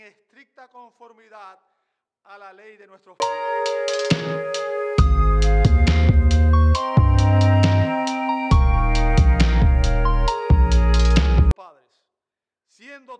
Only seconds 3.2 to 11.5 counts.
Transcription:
Already playing: flute section A#4 C#5
3.22 flute section G#4, synth bell A#5, closed hi-hat
3.66 closed hi-hat
3.88 closed hi-hat
3.93 closed hi-hat
3.99 closed hi-hat
4.05 closed hi-hat
4.10 snare, closed hi-hat
4.54 closed hi-hat
4.98 808-style bass G#1, flute section C5 F5, synth bell D#6, kick, closed hi-hat
5.42 closed hi-hat
5.65 808-style bass D#2, kick, closed hi-hat
5.87 snare, closed hi-hat
6.09 808-style bass D#2, kick
6.31 closed hi-hat
6.53 synth bell C#6
6.75 flute section C4 D#5 G5 A#5, synth bell C6, closed hi-hat
6.97 808-style bass G2, kick
7.18 closed hi-hat
7.41 closed hi-hat
7.63 snare, closed hi-hat
8.07 closed hi-hat
8.29 synth bell A#5
8.51 808-style bass D#1, flute section D#4 A#4 C#5 F5, synth bell C#6, kick, closed hi-hat
8.95 closed hi-hat
9.17 808-style bass A#1, kick, closed hi-hat
9.40 snare, closed hi-hat
9.62 808-style bass D#1, kick
9.84 closed hi-hat
10.05 synth bell C6
10.28 flute section G#4, synth bell A#5, closed hi-hat
10.50 808-style bass A#1, kick
10.72 closed hi-hat
10.94 closed hi-hat
10.99 closed hi-hat
11.05 closed hi-hat
11.10 closed hi-hat
11.16 808-style bass C#2, snare, closed hi-hat
11.27 808-style bass A#1
11.38 808-style bass A#1, kick

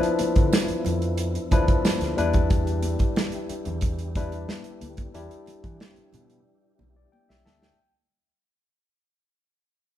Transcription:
Already playing: tine electric piano F3 D4 E4 B4, tonewheel organ F3 B3 E4
0.03 closed hi-hat
0.19 muted fingered electric bass stroke, closed hi-hat, muted conga
0.36 fingered electric bass D3, kick, closed hi-hat
0.53 snare, tambourine, high conga
0.68 muted fingered electric bass stroke, closed hi-hat
0.85 fingered electric bass F2, closed hi-hat, low conga
1.02 closed hi-hat
1.18 closed hi-hat
1.35 closed hi-hat
1.51 fingered electric bass D2, tine electric piano F3 D4 E4 B4, kick, closed hi-hat, muted conga, low conga
1.68 kick, closed hi-hat
1.85 snare, tambourine, high conga
2.01 fingered electric bass D2, snare, closed hi-hat
2.17 fingered electric bass E2, tine electric piano G3 D4 E4 B4, tonewheel organ D4 G4, closed hi-hat, high conga
2.33 kick, closed hi-hat, high conga
2.50 kick, closed hi-hat
2.67 closed hi-hat
2.82 closed hi-hat, muted conga
2.99 kick, closed hi-hat
3.16 snare, high conga
3.32 closed hi-hat
3.50 muted fingered electric bass stroke, closed hi-hat
3.65 fingered electric bass E2, closed hi-hat, low conga
3.81 kick, closed hi-hat
3.99 closed hi-hat
4.15 tine electric piano G3 D4 E4 B4, kick, closed hi-hat, muted conga
4.32 closed hi-hat
4.48 snare, high conga
4.64 closed hi-hat
4.81 fingered electric bass D2, closed hi-hat, high conga
4.97 kick, closed hi-hat, high conga
5.14 fingered electric bass E2, tine electric piano G3 D4 E4 G4, closed hi-hat, muted conga
5.31 closed hi-hat
5.46 muted fingered electric bass stroke, closed hi-hat, muted conga
5.64 fingered electric bass E3, kick, closed hi-hat
5.80 snare, high conga
5.96 muted fingered electric bass stroke, closed hi-hat
6.13 fingered electric bass B2, closed hi-hat, low conga
6.30 closed hi-hat
6.79 fingered electric bass B1, muted conga, low conga
6.96 tine electric piano D5
7.12 tine electric piano G5, high conga
7.29 fingered electric bass B1, tine electric piano E5, snare
7.46 fingered electric bass D2, tine electric piano E5 A5, snare, high conga
7.62 tine electric piano G5, snare

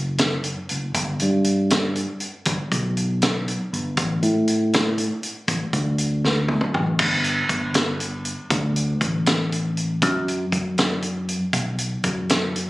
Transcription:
Already playing: fingered electric bass F#1
0.18 snare, closed hi-hat
0.44 closed hi-hat
0.69 fingered electric bass F#1, closed hi-hat
0.95 fingered electric bass G1, kick, closed hi-hat
1.20 fingered electric bass G2, closed hi-hat
1.44 closed hi-hat
1.70 snare, closed hi-hat
1.96 closed hi-hat
2.20 closed hi-hat
2.45 fingered electric bass G1, kick, closed hi-hat
2.72 fingered electric bass B1, kick, closed hi-hat
2.97 closed hi-hat
3.22 snare, closed hi-hat
3.48 closed hi-hat
3.73 fingered electric bass G1, closed hi-hat
3.97 fingered electric bass A1, kick, closed hi-hat
4.23 fingered electric bass A2, closed hi-hat
4.48 closed hi-hat
4.73 snare, closed hi-hat
4.98 closed hi-hat
5.23 closed hi-hat
5.48 fingered electric bass A1, kick, closed hi-hat
5.73 fingered electric bass D2, kick, closed hi-hat
5.98 closed hi-hat
6.25 snare
6.48 high tom
6.61 mid tom
6.74 fingered electric bass A1, mid tom
6.99 fingered electric bass G1, kick, crash
7.24 closed hi-hat
7.49 fingered electric bass G1, kick, closed hi-hat
7.74 snare, closed hi-hat
8.00 closed hi-hat
8.25 closed hi-hat
8.50 fingered electric bass D2, kick, closed hi-hat
8.76 closed hi-hat
9.01 fingered electric bass A1, kick, closed hi-hat
9.26 snare, closed hi-hat
9.52 closed hi-hat
9.77 closed hi-hat
10.02 fingered electric bass F#2, kick, closed hi-hat
10.28 closed hi-hat
10.52 fingered electric bass F#2, kick, closed hi-hat
10.78 snare, closed hi-hat
11.02 closed hi-hat
11.29 closed hi-hat
11.53 fingered electric bass B1, kick, closed hi-hat
11.78 closed hi-hat
12.04 fingered electric bass F#2, kick, closed hi-hat
12.29 snare, closed hi-hat
12.56 closed hi-hat

